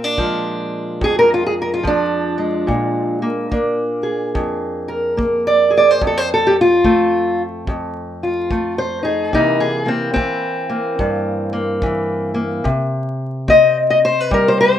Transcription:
Already playing: A#2 A#4
0.04 D4
0.18 F3 G#3, kick
1.01 F2 G#4, kick
1.19 A#4
1.34 F4
1.46 G#4
1.62 A#4
1.74 F4
1.83 F3 D4, kick
2.38 G#3
2.67 A#2, kick
3.22 A#3
3.51 A#3 D4, kick
4.03 G#4
4.35 F2, kick
4.88 A#4
5.17 A#3, kick
5.47 D5
5.70 G#4
5.77 D5
5.91 C5
6.01 F2, kick
6.07 A4
6.18 C5
6.34 A4
6.47 G4
6.61 F4
6.84 A3 C4, kick
7.67 F2, kick
8.23 F4
8.51 A3, kick
8.78 C5
9.03 D#4 G#4
9.33 C3 E3 A#3 D#4, kick
9.60 G#4
9.86 A#3 C4
10.14 E3 C4, kick
10.70 A#3
10.99 G2, kick
11.53 A#3
11.82 E3, kick
12.34 A#3
12.64 C3, kick
13.48 C4 D#5, kick
13.90 D#5
14.05 C5
14.20 B4
14.31 G3 A#4, kick
14.48 C5
14.61 C5

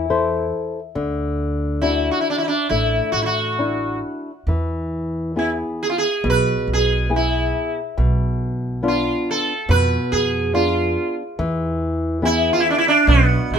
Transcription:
Already playing: E2 E4
0.10 E4 A4 C5
0.95 D2 D3
1.82 D4 E4 F#4
2.11 F#4
2.21 E4
2.30 D4
2.38 E4
2.43 E4
2.48 D4
2.69 A1 A3 E4
3.12 A1 F#4
3.22 E4 F#4
3.59 D4 E4 F#4
4.47 E2 E3
5.36 B3 E4 G#4
5.83 G#4
5.90 F4
5.98 G#4
6.24 B1 B2
6.30 B4
6.68 B1
6.73 G#4
7.09 B3 E4 G#4
7.16 E4
7.97 B1 B2
8.83 B3 D4 F4
8.88 F4
9.31 A4
9.69 F2 B2 B4
10.12 F2 G#4
10.53 B3 D4 F4
11.39 E2 E3
12.22 B3 E4 G#4
12.53 F4
12.60 E4
12.70 D4
12.78 E4
12.88 D4
13.07 B1 B2 B3
13.50 B1 G#3

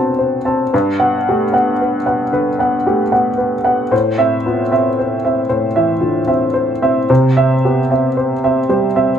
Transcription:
Already playing: A3 B3 C4 F#4 C5 A5
0.19 C5
0.45 C4 A5
0.73 G2 B4
1.00 B3 F#5
1.29 A3 G4
1.53 B3 F#5
1.81 B4
2.06 B3 F#5
2.32 D3 B4
2.59 B3 F#5
2.86 A3 G4
3.12 B3 F#5
3.38 B4
3.64 B3 F#5
3.91 A2 C5
4.18 C4 E5
4.46 B3 F4
4.72 C4 E5
4.99 C5
5.25 C4 E5
5.49 A2 C5
5.76 E3 E5
6.00 D3 F4
6.27 C4 E5
6.54 C5
6.82 C4 E5
7.10 C3 C5
7.37 C4 E5
7.65 B3 G4
7.91 C4 E5
8.17 C5
8.44 C4 E5
8.69 G3 C5
8.96 C4 E5

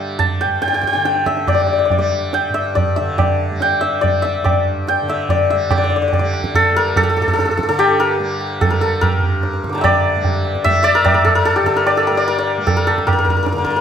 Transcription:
Already playing: G2 D3 G3 D5 E5 G5
0.19 A5, tabla tin, tabla ge
0.41 G2 G5, tabla na
0.62 G5, tabla te
0.68 G5
0.73 G5, tabla te
0.81 G5, tabla ke
0.87 G5
0.93 D3 G5, tabla te
1.05 G5, tabla te
1.16 tabla te
1.26 E5, tabla ke
1.37 tabla te
1.46 G3 D5, tabla na, tabla ge
1.55 D5
1.60 D5
1.67 D5
1.73 D5
1.79 D5
1.85 D5
1.90 D5, tabla tin, tabla ge
1.98 G3 D5
2.12 tabla na
2.33 G5, tabla te
2.49 G2
2.54 E5, tabla te
2.75 D5, tabla tin, tabla ge
2.96 E5, tabla te
3.01 D3
3.18 D5, tabla na, tabla ge
3.51 G3
3.60 G5, tabla te
3.81 E5, tabla te
4.01 G3 D5, tabla tin, tabla ge
4.22 E5, tabla te
4.44 D5, tabla na, tabla ge
4.51 G2
4.87 G5, tabla te
5.02 D3
5.08 E5, tabla te
5.29 D5, tabla tin, tabla ge
5.50 G3 E5, tabla te
5.70 D3 D5, tabla na, tabla ge
5.78 D5
5.84 D5
5.90 D5
5.96 D5
6.02 D5
6.08 D5
6.13 D5, tabla tin, tabla ge
6.19 G3 D5
6.34 tabla na
6.44 tabla ke
6.55 A4, tabla tin, tabla ge
6.71 G3
6.76 A#4
6.96 A4, tabla na, tabla ge
7.03 A4
7.10 A4
7.17 G2 A4, tabla te
7.22 A4
7.28 A4, tabla ge
7.33 A4
7.39 A4, tabla te
7.46 A4, tabla te
7.51 A4
7.57 A4, tabla ke
7.63 A4
7.69 D3 A4, tabla te
7.79 G4, tabla na
8.00 A#4, tabla na
8.19 G3, tabla tin
8.41 tabla na
8.61 A4, tabla tin, tabla ge
8.69 G3 A#4
8.81 A4
9.01 A#4, tabla na, tabla ge
9.17 G2
9.23 tabla ge
9.43 tabla te
9.54 tabla te
9.64 D3, tabla ke
9.69 A#5 D6
9.75 G5 A5, tabla te
9.81 D5 E5, tabla na, tabla ge
10.16 G3
10.24 tabla tin, tabla ge
10.45 tabla na
10.55 tabla ke
10.64 G3 E5, tabla tin, tabla ge
10.83 D5 E5
10.95 A#4
11.04 D5, tabla na, tabla ge
11.13 G2 A#4
11.25 A4, tabla ge
11.35 A#4
11.45 A4, tabla te
11.56 G4, tabla te
11.63 D3 A4, tabla ke
11.76 A#4, tabla te
11.87 D5, tabla na
11.97 A4
12.07 G3 A#4, tabla na
12.17 D5
12.27 A#4, tabla tin
12.39 D5
12.47 tabla na
12.58 G3
12.67 A4, tabla tin, tabla ge
12.77 A#4
12.87 A4, tabla na
12.98 tabla ke
13.05 G2 A#4, tabla na, tabla ge
13.13 A#4
13.19 A#4
13.25 A#4, tabla ge
13.30 A#4
13.37 A#4
13.43 A#4, tabla te
13.48 A#4
13.52 D3 A#4
13.57 A#4, tabla te
13.64 A#4, tabla ke
13.70 A#4
13.76 A#4, tabla te

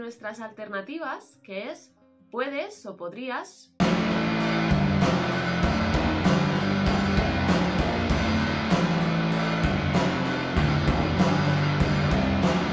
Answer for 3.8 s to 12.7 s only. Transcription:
3.80 A1 A2 E3 A3, snare
4.10 crash
4.40 crash
4.71 G1 G2 D3 G3, kick, crash
5.01 F1 F2 C3 F3, snare, crash
5.32 crash
5.63 D1 D2 A2 D3, kick, crash
5.94 D#1 D#2 A#2 D#3, kick, crash
6.24 G1 G2 D3 G3, snare, crash
6.55 crash
6.86 G1 G2 D3 G3, kick, crash
7.17 C2 C3 G3 C4, kick, crash
7.48 D1 D2 A2 D3, snare, crash
7.78 A#1 A#2 F3 A#3, kick, crash
8.10 D1 D2 A2 D3, kick, crash
8.40 crash
8.70 A1 A2 E3 A3, snare, crash
9.01 crash
9.32 crash
9.63 G1 G2 D3 G3, kick, crash
9.94 F1 F2 C3 F3, snare, crash
10.25 crash
10.56 D1 D2 A2 D3, kick, crash
10.88 D#1 D#2 A#2 D#3, kick, crash
11.17 G1 G2 D3 G3, snare, crash
11.49 crash
11.80 G1 G2 D3 G3, kick, crash
12.11 C2 C3 G3 C4, kick, crash
12.42 D1 D2 A2 D3, snare, crash

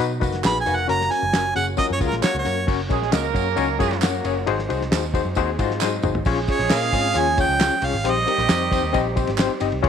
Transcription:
Already playing: B2 F#3 D#4 F#4
0.00 B2 D#4 F#4 B4
0.20 F#1 A#3 D#4 F#4 B4, kick, closed hi-hat, tambourine
0.32 snare, closed hi-hat
0.44 A#1 B3 D#4 F#4 G#4 B4 B5, snare, clap, closed hi-hat, tambourine
0.61 G#5
0.66 F1 A#3 D#4 F#4 B4, closed hi-hat, tambourine
0.75 F#5, closed hi-hat
0.88 F#1 F#3 A#3 C#4 F#4 A#4 A#5, closed hi-hat
1.01 snare
1.10 C#4 F#4 A#4 G#5, closed hi-hat, tambourine
1.23 F#1
1.33 C#4 F#4 A#4, snare, clap, closed hi-hat, tambourine
1.55 F#1 C#4 F#4 G#4 F#5, closed hi-hat, tambourine
1.77 F3 C#4 F#4 A#4 D#5, kick, closed hi-hat, tambourine
1.90 F#2 C#5
2.00 C#2 G#3 C#4 F4 F#4 A#4, kick, closed hi-hat, tambourine
2.08 A#4, closed hi-hat
2.13 A#1, snare
2.22 A#3 C#4 F#4 A#4 C#5, snare, clap, closed hi-hat, tambourine
2.35 C#2
2.39 C#5
2.45 F#2 C#4 F#4 A#4, closed hi-hat, tambourine
2.67 F#1 F#3 A#3 C#4 F#4 A#4 C#5, kick, crash, tambourine
2.89 A#1 G#3 C#4 F#4 G#4 A#4 C#5, kick, ride, tambourine
3.02 snare
3.12 C#2 A#3 C#4 F#4 A#4 D#5, snare, clap, ride, tambourine
3.34 F#2 C#4 F#4 A#4 C#5, kick, ride, tambourine
3.56 C#2 F#3 C#4 D#4 F#4 A#4 C#5, ride, tambourine
3.79 F#2 G#3 C#4 F4 F#4 G#4 A#4 C#5, kick, ride, tambourine
3.91 snare, ride
4.02 A#3 C#4 F#4 A#4 C#5, snare, clap, ride, tambourine
4.24 F#1 C#4 F#4 A#4 C#5, ride, tambourine
4.46 G#1 G#3 C4 D#4 F#4 G#4 C5, ride
4.59 snare
4.69 C2 D#4 F#4 G#4 C5, ride, tambourine
4.81 snare
4.91 D#2 D#4 F#4 G#4 C5, snare, clap, ride, tambourine
5.14 D#4 F#4 G#4 C5, kick, ride, tambourine
5.25 F#2
5.35 D#2 C4 D#4 F#4 G#4 C5, kick, ride, tambourine
5.59 G#2 G#3 D#4 F4 F#4 G#4 C5, kick, ride, tambourine
5.71 snare
5.81 F#3 D#4 F#4 G#4 C5, snare, clap, tambourine
6.02 G#1 D#4 F#4 G#4 C5, mid tom, tambourine
6.15 floor tom
6.25 A#1 F3 G#3 C#4 F4 G#4 C#5, kick, crash, tambourine
6.48 C#4 F4 G#4 C#5, kick, ride, tambourine
6.59 A#1, snare
6.70 A#2 C#4 F4 G#4 A#4 C#5 F5, snare, clap, ride, tambourine
6.93 G#2 C4 C#4 F4 G#4 C#5, kick, ride, tambourine
7.14 D#2 F3 C#4 F4 G#4 C#5, ride, tambourine
7.18 G#5
7.37 C#4 F4 G#4 C#5 G5, kick, ride, tambourine
7.49 C#2
7.59 C#4 F4 G#4 C#5, snare, clap, ride, tambourine
7.82 C2 C#4 F4 G#4 C#5 F5, open hi-hat, ride, tambourine
7.93 G#1, ride
8.04 A#1 D#3 G3 C4 D#4 G4 C5, hi-hat pedal, ride
8.10 D#5
8.26 C4 D#4 G4 A#4, ride
8.38 A#1, snare
8.49 F2 C4 D#4 G4 C5, snare, clap, ride, tambourine
8.71 C4 D#4 G4 C5, kick, ride, tambourine
8.83 D#2
8.93 A#1 C4 D#4 G4 D#5, kick, ride, tambourine
9.16 C4 D#4 G4 C5, kick, ride, tambourine
9.27 G#1, snare, ride
9.38 C4 D#4 G4 C5, snare, clap, ride, tambourine
9.60 G1 C4 D#4 G4 D#5, ride, tambourine
9.72 C2, ride
9.82 C#2 F3 G#3 C#4 F4 G#4 C#5, kick, ride

